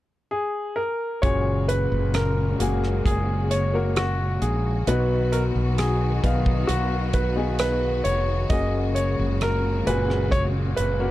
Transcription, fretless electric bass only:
1.23 F#1
1.92 F#1
2.60 F#1
3.06 F#1
4.42 A#1
4.87 B1
5.56 B1
6.24 B1
6.69 B1
8.05 F1
8.50 F#1
9.19 F#1
9.87 F#1
10.78 F#1

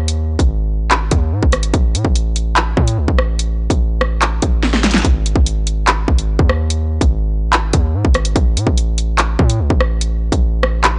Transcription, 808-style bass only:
Already playing: D#2
0.39 G#1
0.80 A1
0.96 G#1
1.12 D#2
1.32 G#2
1.43 G#1
1.74 A1
1.94 A2
2.05 A1
2.77 A2
2.98 C#2
3.08 A1
3.70 A1
4.42 A1
5.05 G#1
5.36 G#1
6.08 G#1
6.39 D#2
7.01 G#1
7.43 A1
7.58 G#1
7.74 D#2
7.94 G#2
8.05 G#1
8.36 A1
8.56 A2
8.67 A1
9.39 A2
9.60 C#2
9.70 A1
10.32 A1

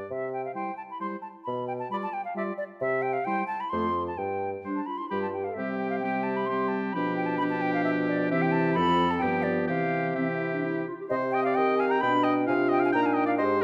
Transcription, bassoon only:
0.10 C3
1.47 B2
2.81 C3
3.73 F2
4.18 G2
5.11 G2
5.58 C3
6.96 B2
8.32 C3
8.78 F2
9.22 G2
9.69 C3
11.11 C3
11.58 D#3
12.03 B2
12.49 C3
12.95 A#2
13.40 G#2

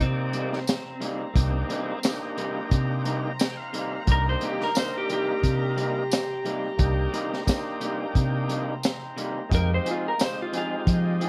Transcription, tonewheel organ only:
Already playing: A#3 D#4 G4 D5
1.34 A#3 D4 D#4 G4
2.03 A#3 D4 D#4 G4
3.39 G5
3.57 F5
4.05 A#3 D4 D#4 G4
4.75 A#3 D4 D#4 A#4
6.77 A#3 D4 D#4 G4
7.45 A#3 D4 D#4 G4
9.49 G#3 C4 D#4 G4
10.18 G#3 C4 D#4 G4

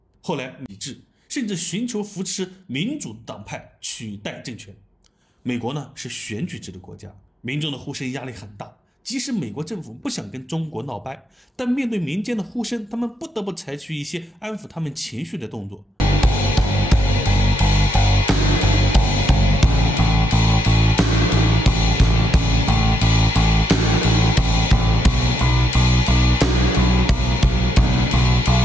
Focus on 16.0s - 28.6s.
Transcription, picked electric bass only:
Already playing: G1
16.23 G1
16.57 G1
16.92 G1
17.26 G1
17.60 G1
17.95 G1
18.30 G1
18.63 G1
18.94 G1
19.29 G1
19.63 A1
19.99 A1
20.32 A1
20.66 A1
20.99 A1
21.32 A1
21.67 A1
22.00 A1
22.34 A1
22.68 A1
23.01 A1
23.36 A1
23.71 A1
24.04 A1
24.38 A1
24.72 A1
25.05 B1
25.41 B1
25.75 B1
26.08 B1
26.41 B1
26.77 B1
27.09 B1
27.43 B1
27.77 B1
28.13 B1
28.47 B1

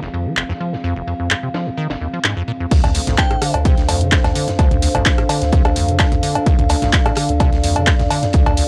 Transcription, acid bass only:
0.02 F1
0.14 F2
0.26 F3
0.37 F1
0.49 F2
0.60 F3
0.73 F2
0.84 F2
0.96 F1
1.07 F2
1.20 F2
1.31 G2
1.43 C3
1.54 F3
1.67 F2
1.78 D#3
1.90 F1
2.01 D#2
2.13 F3
2.25 G#2
2.37 F2
2.48 A#2
2.60 F2
2.71 D2
2.84 D1
2.95 D2
3.07 D2
3.18 E2
3.31 A2
3.42 D3
3.54 D2
3.65 C3
3.78 D1
3.89 D2
4.01 D3
4.12 D1
4.24 D2
4.35 D3
4.48 D2
4.59 D2
4.71 D1
4.82 D2
4.95 D2
5.06 E2
5.18 A2
5.29 D3
5.42 D2
5.53 C3
5.65 D1
5.76 D2
5.88 D3
6.00 D1
6.12 D2
6.23 D3
6.35 D2
6.46 D2
6.59 D1
6.70 D2
6.82 D2
6.93 E2
7.06 A2
7.17 D3
7.29 D2
7.40 C3
7.53 D1
7.64 D2
7.76 D3
7.87 D1
7.99 D2
8.11 D3
8.23 D2
8.34 D2
8.46 D1
8.57 D2

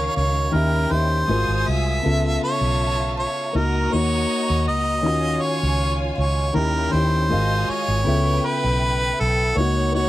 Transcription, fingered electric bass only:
0.17 C#2
0.54 D#2
0.91 D#2
1.29 G#1
1.48 G#1
1.68 C2
2.06 C#2
2.61 B1
3.55 C#2
3.94 D#2
4.50 D#2
4.69 C#2
5.06 D#2
5.63 C#2
6.18 C#2
6.56 D#2
6.93 D#2
7.31 G#1
7.69 muted fingered electric bass stroke
7.88 G#1
8.07 C#2
8.64 B1
9.21 B1
9.57 C#2

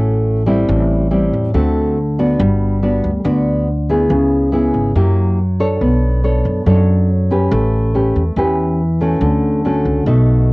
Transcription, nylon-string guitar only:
Already playing: A2 A3 C#4 F#4
0.46 G3 C4 E4
0.69 A2
1.11 G3 C4 E4
1.54 D3 A3 C4 F#4
2.19 B3 D4 F#4
2.40 G3
2.83 B3 D4 F#4
3.24 D3 B3 D4 F#4
3.89 B3 E4 G#4
4.10 C#3
4.52 B3 E4 G#4
4.95 F#3 A#3 E4 G4
5.60 D4 A4 C#5
5.81 B3
6.24 D4 A4 C#5
6.66 F#3 D4 A4 C#5
7.31 C#4 G4 B4
7.51 A3
7.95 C#4 G4 B4
8.37 E3 C#4 G4 B4
9.01 A3 C#4 F#4
9.22 D3
9.65 A3 C#4 F#4
10.07 B2 A3 D#4 F#4

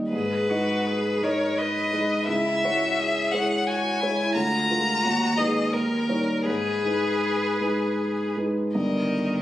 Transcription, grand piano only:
Already playing: D#2 G3 D#4 D#5
0.13 G#2
0.50 G#3 D#4 D#5
1.22 G#3 D#4 D#5
1.93 G#3 D#4 D#5
2.28 C#2
2.64 G#3 E4 C#5
3.33 G#3 E4 C#5
4.03 G#3 E4 C#5
4.35 D2
4.70 G#3 F4 A#4
5.04 D#2
5.38 G#3 D#4 B4
5.73 D#2
6.09 G3 D#4 C#5
6.47 G#2
6.84 G#3 D#4 B4
7.60 G#3 D#4 B4
8.37 G#3 D#4 B4
8.75 G1 G2

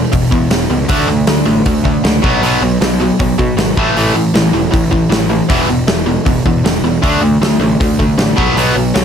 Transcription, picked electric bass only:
0.14 E1
0.32 E2
0.51 E1
0.70 C#2
0.90 D2
1.08 D2
1.28 D2
1.46 A1
1.66 D2
2.04 C#2
2.23 B1
2.42 B1
2.61 B1
2.80 B1
3.20 B1
3.39 B2
3.57 G#1
3.77 A1
3.96 A1
4.14 A1
4.34 A1
4.53 E1
4.74 A1
5.10 A1
5.50 E1
5.68 E1
5.88 E1
6.26 E1
6.46 E2
6.64 E1
6.82 E1
7.03 D2
7.21 D2
7.40 D2
7.59 A1
7.80 D2
8.17 A1
8.38 B1
8.56 B1
8.76 B1
8.95 B1

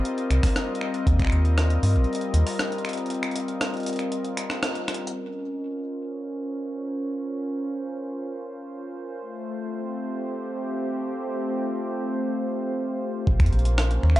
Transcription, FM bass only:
0.31 C2
1.07 D#2
1.20 A#1
1.32 D#2
1.83 G2
1.96 A#1
2.34 D#2
13.27 A#1
13.40 F2
13.53 A#1
14.03 D#2
14.16 F1

